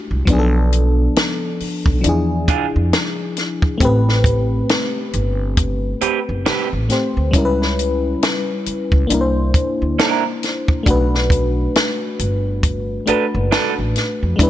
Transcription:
Already playing: A3 D4 F#4 G4
0.11 C2
0.25 B1 F3 B3, kick, closed hi-hat
0.30 D4 G#4
0.39 A4
0.73 closed hi-hat
1.16 snare, closed hi-hat
1.60 muted upright bass stroke, open hi-hat
1.86 B1, kick
2.01 E2 F3 D4, closed hi-hat
2.06 E4 G#4
2.48 D4 F4 G#4, kick, closed hi-hat
2.76 F2
2.93 snare, closed hi-hat
3.37 snare, closed hi-hat
3.62 kick
3.78 A1 A3 C4, kick, closed hi-hat
3.83 G4 B4
4.09 snare
4.24 kick, closed hi-hat
4.69 snare, closed hi-hat
5.13 G1, closed hi-hat
5.57 kick, closed hi-hat
6.01 C4 G4 B4, muted upright bass stroke, closed hi-hat
6.29 F#1
6.46 C4 G4 B4, muted upright bass stroke, snare, closed hi-hat
6.73 A1
6.89 A3 C4 G4 C5, snare, closed hi-hat
7.17 D2
7.31 C#2 G3 C#4, kick, closed hi-hat
7.36 E4 A#4
7.45 B4
7.62 snare
7.79 closed hi-hat
8.22 snare, closed hi-hat
8.66 muted upright bass stroke, closed hi-hat
8.92 C#2, kick
9.07 C2 A#3 D4, closed hi-hat
9.12 E4 A#4
9.21 C5
9.54 kick, closed hi-hat
9.82 D2
9.99 D4 E4 A#4, snare, closed hi-hat
10.43 snare, closed hi-hat
10.68 kick
10.83 B1 A3 D4, kick, closed hi-hat
10.88 F#4 B4
11.15 snare
11.30 kick, closed hi-hat
11.75 snare, closed hi-hat
12.19 G1, closed hi-hat
12.63 kick, closed hi-hat
13.06 A3 D4 F#4 A4 B4, muted upright bass stroke, closed hi-hat
13.35 F#1
13.52 D4 A4 B4, muted upright bass stroke, snare, closed hi-hat
13.79 A1
13.96 snare, closed hi-hat
14.23 F2
14.36 E2 G#3 D4, kick, closed hi-hat
14.41 E4 B4

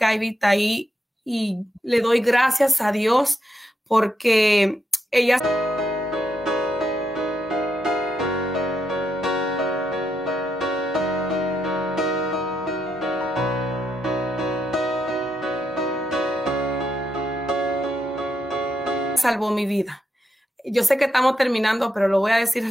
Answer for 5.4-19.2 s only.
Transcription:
5.43 G#1 G#2 D#4 G#4 B4 D#5
5.78 D#4 G#4 B4 D#5
6.12 D#4 G#4 B4 C#5
6.46 D#4 G#4 B4 C#5
6.80 D#4 G#4 B4 D#5
7.15 D#4 G#4 B4 C#5
7.50 D#4 G#4 B4 F5
7.85 D#4 G#4 B4 F5
8.19 F#1 F#2 C#4 F#4 A#4 C#5
8.54 C#4 F#4 A#4 D#5
8.89 C#4 F#4 A#4 C#5
9.23 C#4 F#4 A#4 C#5
9.58 C#4 F#4 A#4 D#5
9.92 C#4 F#4 A#4 C#5
10.26 C#4 F#4 A#4 D#5
10.60 C#4 F#4 A#4 C#5
10.94 F#1 F#2 D#4 F#4 A#4 D#5
11.30 D#4 F#4 A#4 D#5
11.64 D#4 F#4 A#4 C#5
11.97 D#4 F#4 A#4 D#5
12.32 D#4 F#4 A#4 D#5
12.66 D#4 F#4 A#4 D#5
12.86 F5
13.01 D#4 F#4 A#4 C#5 F#5
13.21 A#5
13.35 B1 B2 D#4 F#4 B4 C#5 B5
14.04 D#4 F#4 B4 C#5
14.38 D#4 F#4 B4 C#5
14.73 D#4 F#4 B4 D#5
15.07 D#4 F#4 B4 D#5
15.42 D#4 F#4 B4 C#5
15.76 D#4 F#4 B4 D#5
16.11 D#4 F#4 B4 C#5
16.46 C#2 C#3 C#4 F4 G#4 C#5
16.80 C#4 F4 G#4 C#5
17.14 C#4 F4 G#4 C#5
17.49 C#4 F4 G#4 C#5
17.83 C#4 F4 G#4 C#5
18.17 C#4 F4 G#4 C#5
18.50 C#4 F4 G#4 C#5
18.85 C#4 F4 G#4 C#5

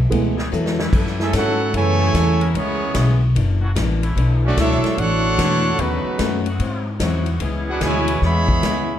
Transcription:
Already playing: B1
0.10 C#2 E3 F#3 G#3 A3 B3 E4 A4, kick, ride
0.37 E3 A3 B3 G#4, snare
0.52 E2 F#3 B3 E4 A4, hi-hat pedal
0.66 snare
0.78 F#2 E3 A3 B3 E4, snare
0.92 F#2 F#3 B3 E4 A4, kick, crash
1.07 snare
1.19 A3 C#4 E4 G#4 A4 E5, snare
1.33 G#2 F#3 B3 C#4 E4 F#4 A4 C#5 F#5, kick, snare, hi-hat pedal, ride
1.73 F#2 C#3 E3 F#3 A3 B3 E4 A4 C#5 G#5, kick, ride
1.99 E3 A3 B3 G#4
2.14 E2 F#3 B3 E4 A4, kick, snare, hi-hat pedal, ride
2.40 E3 B3 C#4 A#4, ride
2.54 C#2 C#3 E3 G#3 B3 C#4 E4 G#4 C#5, kick, ride
2.94 B1 C#3 G#3 B3 E4, kick, snare, hi-hat pedal, ride
3.35 F#1 F#2 E3 A#3 D4, kick, ride
3.61 E3 A#3 D4 F#4
3.75 A1 F#2 E3 A#3 D4, kick, snare, hi-hat pedal, ride
4.03 D3 A3 C#4 E4, ride
4.16 B1 B2 E3 A3 D4, kick, ride
4.44 F#3 A3 C#4 D4 F#4 D5
4.57 C#2 B2 E3 F#3 A3 D4 E4 C#5 E5, kick, snare, hi-hat pedal, ride
4.61 D4 A4
4.71 snare
4.83 muted upright bass stroke, snare, ride
4.97 A1 B2 E3 A3 D4 F#4 A4 C#5 F#5, kick, ride
5.37 E2 B2 D3 E3 A3 D4 E4 C#5, kick, snare, hi-hat pedal, ride
5.78 D#2 C#3 D#3 F#3 A3 B3 C#4 D#4 F#4 B4, kick, ride
6.04 muted upright bass stroke
6.18 F#2 D#3 A3 C#4 F#4, kick, snare, hi-hat pedal, ride
6.46 E3 G#3 C4 F#4, ride
6.58 G#2 F#3 C4 E4, kick, ride
6.99 E2 G#2 E3 F#3 G#3 C4 E4 F#4, kick, snare, hi-hat pedal, ride
7.26 ride
7.39 C#2 C#3 E3 G#3 B3 C#4 E4 G#4, kick, ride
7.68 D4 F#4 G#4 B4 F#5
7.80 D2 B2 C#3 E3 G#3 B3 E4 G#5, kick, snare, hi-hat pedal, ride
7.84 E4 B4 C#5
8.08 ride
8.22 E2 C#3 E3 G#3 B3 E4 G#4 C#5 E5 B5, kick, snare
8.48 kick
8.63 C#2 C#3 G#3 B3 E4, kick, snare, hi-hat pedal, ride

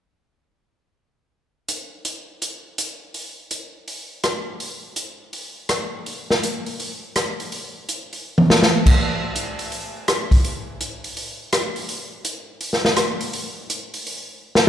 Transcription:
1.68 closed hi-hat
2.05 closed hi-hat
2.42 closed hi-hat
2.78 closed hi-hat
3.14 open hi-hat
3.51 closed hi-hat
3.88 open hi-hat
4.24 cross-stick, closed hi-hat
4.60 open hi-hat
4.96 closed hi-hat
5.33 open hi-hat
5.69 cross-stick, closed hi-hat
6.06 open hi-hat
6.30 snare
6.43 closed hi-hat
6.66 open hi-hat
6.80 open hi-hat
7.16 cross-stick, closed hi-hat
7.40 open hi-hat
7.52 open hi-hat
7.89 closed hi-hat
8.13 open hi-hat
8.38 high tom
8.50 snare
8.62 snare
8.86 kick, crash
9.36 closed hi-hat
9.59 open hi-hat
9.72 open hi-hat
10.08 cross-stick, closed hi-hat
10.31 kick, open hi-hat
10.45 open hi-hat
10.81 closed hi-hat
11.04 open hi-hat
11.17 open hi-hat
11.53 cross-stick, closed hi-hat
11.76 open hi-hat
11.89 open hi-hat
12.25 closed hi-hat
12.61 open hi-hat
12.73 snare
12.85 snare
12.96 cross-stick, closed hi-hat
13.21 open hi-hat
13.33 open hi-hat
13.70 closed hi-hat
13.94 open hi-hat
14.07 open hi-hat
14.55 snare

